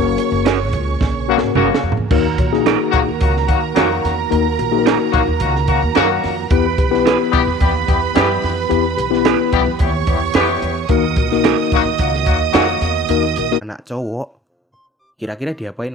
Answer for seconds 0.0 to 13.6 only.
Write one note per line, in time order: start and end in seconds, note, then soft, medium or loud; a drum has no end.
0.00 0.15 F#1 medium
0.00 2.07 C#3 medium
0.00 0.48 A#3 medium
0.00 2.07 A#3 medium
0.00 0.48 C#4 medium
0.00 0.48 F#4 medium
0.00 2.09 G#4 medium
0.00 0.48 A#4 medium
0.00 1.80 C#5 medium
0.00 1.80 C#6 loud
0.18 closed hi-hat medium
0.32 0.73 F#1 loud
0.45 0.57 C#4 medium
0.45 0.57 F#4 medium
0.45 0.58 A#4 medium
0.45 snare loud
0.45 closed hi-hat loud
0.73 0.97 C#2 medium
0.73 kick medium
0.73 closed hi-hat medium
1.01 1.37 A#1 medium
1.01 kick medium
1.01 snare medium
1.29 1.38 C#3 loud
1.29 1.38 F#3 medium
1.29 1.37 A#3 medium
1.29 1.72 A#3 medium
1.29 1.71 C#4 medium
1.29 1.71 F#4 medium
1.29 1.38 F#4 loud
1.29 1.72 A#4 medium
1.38 snare medium
1.42 1.54 G#1 medium
1.55 1.68 F#1 medium
1.55 1.95 C#3 loud
1.55 1.95 F#3 medium
1.55 1.95 A#3 medium
1.55 1.67 C#4 medium
1.55 1.95 F#4 loud
1.55 1.67 F#4 medium
1.55 1.68 A#4 medium
1.55 mid tom medium
1.74 snare loud
1.83 1.95 F2 medium
1.92 floor tom medium
1.97 2.09 E2 medium
2.11 2.40 D#2 loud
2.11 6.47 D#3 medium
2.11 2.25 A#3 medium
2.11 6.47 A#3 medium
2.11 2.25 D#4 medium
2.11 2.26 F#4 medium
2.11 6.47 F#4 medium
2.11 2.25 A#4 medium
2.11 6.47 A#4 medium
2.11 6.47 A#5 medium
2.11 kick loud
2.11 crash loud
2.38 2.74 A#1 medium
2.38 2.46 F#4 medium
2.38 2.46 C#5 medium
2.38 kick loud
2.38 closed hi-hat medium
2.53 3.10 A#3 medium
2.53 3.10 D#4 medium
2.53 3.10 F#4 medium
2.53 3.09 G#4 medium
2.53 snare soft
2.66 2.77 D#4 medium
2.66 2.77 F#4 medium
2.66 2.78 A#4 loud
2.66 snare loud
2.66 closed hi-hat medium
2.91 3.06 A#1 medium
2.91 3.01 D#3 medium
2.91 3.01 F#3 medium
2.91 3.01 A#3 loud
2.91 3.01 F#4 loud
2.91 kick loud
2.91 closed hi-hat medium
3.08 3.19 D#2 medium
3.20 3.45 C#2 medium
3.20 3.32 D#3 medium
3.20 3.33 F#3 medium
3.20 3.33 A#3 medium
3.20 3.33 F#4 medium
3.20 kick medium
3.20 closed hi-hat medium
3.37 snare soft
3.47 3.72 D#2 medium
3.47 3.60 D#3 medium
3.47 3.60 F#3 medium
3.47 3.60 A#3 medium
3.47 3.60 F#4 medium
3.47 kick medium
3.47 closed hi-hat medium
3.75 4.00 F2 medium
3.75 4.15 D#3 medium
3.75 4.15 F#3 medium
3.75 4.15 A#3 medium
3.75 3.87 D#4 medium
3.75 4.15 F#4 medium
3.75 3.88 F#4 medium
3.75 3.88 A#4 medium
3.75 snare loud
3.75 closed hi-hat loud
4.04 4.28 E2 medium
4.04 snare soft
4.04 closed hi-hat medium
4.31 4.55 D#2 loud
4.31 4.45 A#3 medium
4.31 4.45 D#4 medium
4.31 4.45 F#4 medium
4.31 4.45 A#4 medium
4.31 closed hi-hat medium
4.59 4.95 A#1 medium
4.59 4.66 F#4 medium
4.59 4.66 A#4 medium
4.59 closed hi-hat medium
4.71 5.29 A#3 medium
4.71 5.29 D#4 medium
4.71 5.29 F#4 medium
4.71 4.79 G#4 medium
4.79 5.32 A#4 medium
4.86 4.97 D#4 medium
4.86 4.97 F#4 medium
4.86 4.98 A#4 loud
4.86 snare loud
4.86 closed hi-hat loud
5.12 5.26 A#1 loud
5.12 5.22 D#3 loud
5.12 5.21 F#3 medium
5.12 5.21 A#3 loud
5.12 5.21 F#4 loud
5.12 kick loud
5.12 closed hi-hat medium
5.27 5.39 D#2 medium
5.40 5.77 C#2 medium
5.40 5.53 D#3 medium
5.40 5.53 F#3 medium
5.40 5.53 A#3 medium
5.40 5.53 F#4 medium
5.40 kick medium
5.40 closed hi-hat medium
5.56 snare soft
5.68 5.80 D#3 medium
5.68 5.80 F#3 medium
5.68 5.80 A#3 medium
5.68 5.80 F#4 medium
5.68 kick medium
5.68 closed hi-hat medium
5.83 5.94 D#2 medium
5.95 6.20 F#2 medium
5.95 6.35 D#3 loud
5.95 6.35 F#3 medium
5.95 6.35 A#3 loud
5.95 6.07 D#4 medium
5.95 6.35 F#4 loud
5.95 6.07 F#4 medium
5.95 6.07 A#4 medium
5.95 snare loud
5.95 closed hi-hat medium
6.23 6.47 F2 medium
6.23 snare soft
6.23 open hi-hat medium
6.50 6.74 E2 loud
6.50 10.86 E3 medium
6.50 10.86 B3 medium
6.50 6.65 B3 medium
6.50 6.65 E4 medium
6.50 10.86 G4 medium
6.50 6.65 G4 medium
6.50 6.65 B4 medium
6.50 9.77 B4 medium
6.50 9.77 B5 medium
6.50 kick loud
6.50 closed hi-hat medium
6.78 7.14 B1 medium
6.78 6.85 G4 medium
6.78 6.85 B4 loud
6.78 kick medium
6.78 closed hi-hat medium
6.91 7.48 B3 medium
6.91 7.48 E4 medium
6.91 7.48 G4 medium
6.91 7.48 B4 loud
6.91 snare soft
7.06 7.17 E4 medium
7.06 7.17 G4 medium
7.06 7.17 B4 loud
7.06 snare loud
7.06 closed hi-hat loud
7.31 7.45 B1 medium
7.31 7.41 E3 loud
7.31 7.41 G3 loud
7.31 7.41 B3 loud
7.31 7.41 G4 loud
7.31 kick loud
7.31 closed hi-hat medium
7.47 7.59 E2 medium
7.60 7.84 D#2 loud
7.60 7.72 E3 medium
7.60 7.72 G3 medium
7.60 7.72 B3 medium
7.60 7.72 G4 medium
7.60 kick medium
7.60 closed hi-hat medium
7.87 8.12 E2 medium
7.87 7.99 E3 medium
7.87 7.99 G3 medium
7.87 7.99 B3 medium
7.87 7.99 G4 medium
7.87 kick medium
7.87 closed hi-hat medium
8.15 8.39 F#2 medium
8.15 8.54 E3 medium
8.15 8.54 G3 medium
8.15 8.54 B3 medium
8.15 8.27 E4 medium
8.15 8.54 G4 loud
8.15 8.27 G4 loud
8.15 8.27 B4 medium
8.15 snare loud
8.15 closed hi-hat loud
8.43 8.67 F2 medium
8.43 snare soft
8.43 open hi-hat medium
8.69 8.94 E2 loud
8.69 8.84 B3 medium
8.69 8.84 E4 medium
8.69 8.84 G4 medium
8.69 8.84 B4 medium
8.69 closed hi-hat medium
8.97 9.33 B1 medium
8.97 9.04 G4 medium
8.97 9.05 B4 medium
8.97 closed hi-hat medium
9.10 9.68 B3 medium
9.10 9.68 E4 medium
9.10 9.68 G4 medium
9.10 9.68 B4 medium
9.10 snare soft
9.25 9.36 E4 medium
9.25 9.37 G4 medium
9.25 9.37 B4 medium
9.25 snare loud
9.25 closed hi-hat medium
9.52 9.64 B1 loud
9.52 9.62 E3 loud
9.52 9.62 G3 loud
9.52 9.62 B3 loud
9.52 9.62 G4 loud
9.52 kick loud
9.52 closed hi-hat medium
9.66 9.78 E2 medium
9.79 10.04 D#2 medium
9.79 9.92 E3 medium
9.79 9.92 G3 medium
9.79 9.92 B3 medium
9.79 9.92 G4 medium
9.79 10.88 C#5 medium
9.79 10.88 C#6 loud
9.79 kick loud
9.79 closed hi-hat medium
10.07 10.31 E2 medium
10.07 10.19 E3 medium
10.07 10.19 G3 medium
10.07 10.19 B3 medium
10.07 10.19 G4 medium
10.07 kick medium
10.07 closed hi-hat medium
10.34 10.58 F2 medium
10.34 10.74 E3 medium
10.34 10.74 G3 medium
10.34 10.74 B3 medium
10.34 10.46 E4 medium
10.34 10.74 G4 loud
10.34 10.46 G4 medium
10.34 10.47 B4 medium
10.34 snare loud
10.34 closed hi-hat loud
10.62 10.86 E2 medium
10.62 closed hi-hat medium
10.89 11.18 D#2 loud
10.89 13.61 D#3 medium
10.89 11.04 A#3 medium
10.89 13.61 A#3 medium
10.89 11.04 D#4 medium
10.89 11.04 F#4 medium
10.89 13.61 F#4 medium
10.89 11.04 A#4 medium
10.89 13.61 D#5 medium
10.89 13.61 D#6 loud
10.89 kick loud
10.89 closed hi-hat medium
11.16 11.53 A#1 medium
11.16 11.25 F#4 medium
11.16 11.25 A#4 medium
11.16 kick medium
11.16 closed hi-hat medium
11.32 11.88 A#3 medium
11.32 11.88 D#4 medium
11.32 11.89 F#4 medium
11.32 11.88 A#4 medium
11.32 snare soft
11.44 11.55 D#4 medium
11.44 11.56 F#4 medium
11.44 11.56 A#4 loud
11.44 snare loud
11.44 closed hi-hat loud
11.72 11.84 A#1 medium
11.72 11.82 D#3 loud
11.72 11.82 F#3 loud
11.72 11.81 A#3 medium
11.72 11.82 F#4 loud
11.72 kick medium
11.72 closed hi-hat medium
11.85 11.97 D#2 medium
11.98 12.23 C#2 medium
11.98 12.11 D#3 medium
11.98 12.11 F#3 medium
11.98 12.11 A#3 medium
11.98 12.11 F#4 medium
11.98 kick medium
11.98 closed hi-hat loud
12.14 snare soft
12.25 12.51 D#2 medium
12.25 12.37 D#3 medium
12.25 12.38 F#3 medium
12.25 12.38 A#3 medium
12.25 12.38 F#4 medium
12.25 kick medium
12.25 closed hi-hat medium
12.52 12.78 F2 medium
12.52 12.92 D#3 medium
12.52 12.93 F#3 medium
12.52 12.93 A#3 medium
12.52 12.65 D#4 medium
12.52 12.93 F#4 loud
12.52 12.65 F#4 medium
12.52 12.66 A#4 medium
12.52 snare loud
12.52 closed hi-hat loud
12.81 13.05 E2 medium
12.81 snare soft
12.81 closed hi-hat medium
13.09 13.33 D#2 loud
13.09 13.24 A#3 medium
13.09 13.24 D#4 medium
13.09 13.24 F#4 medium
13.09 13.24 A#4 loud
13.09 closed hi-hat loud
13.36 13.61 A#1 medium
13.36 13.45 F#4 medium
13.36 13.45 A#4 medium
13.36 closed hi-hat medium
13.51 13.61 A#3 medium
13.51 13.61 D#4 medium
13.51 13.61 F#4 medium
13.51 13.61 A#4 loud
13.51 snare soft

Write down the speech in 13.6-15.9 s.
anak cowok, kira-kira diapain